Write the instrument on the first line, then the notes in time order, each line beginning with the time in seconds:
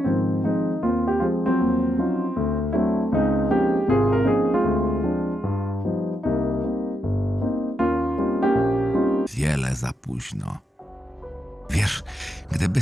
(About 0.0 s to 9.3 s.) grand piano
0.04 G#2 D#3 F3 C4
0.44 F3 G#3 C4 D#4
0.83 D#2 C4 F4
1.07 G4
1.20 F3 G#3 C4 F4
1.46 F3 F#3 C4
1.61 D#2
1.98 F#3 C#4 D#4 F4
2.36 D2
2.73 F#3 A3 C4 D4 E4
3.12 C#2 G#3 C4 D#4
3.50 F3 A#3 C4 C#4 D#4 G4
3.88 G#1 C3 C4 F4 G#4
4.13 A#4
4.24 F3 A#3 C4 C#4 D#4 G#4
4.54 G#3 C4 F4
4.64 D2
5.04 F3 C4 D4
5.44 G2
5.85 F3 G3 B3 D#4
6.23 C2 G3 A#3 D#4
6.64 A#3 C4 D#4
7.03 G1
7.41 A#3 C4 D#4
7.79 D#2 A#3 C#4 F4
8.18 G3 C4 C#4 D#4 F4
8.42 A#3 C#4 G4
8.55 A#1
8.94 G3 C4 C#4 D#4 F4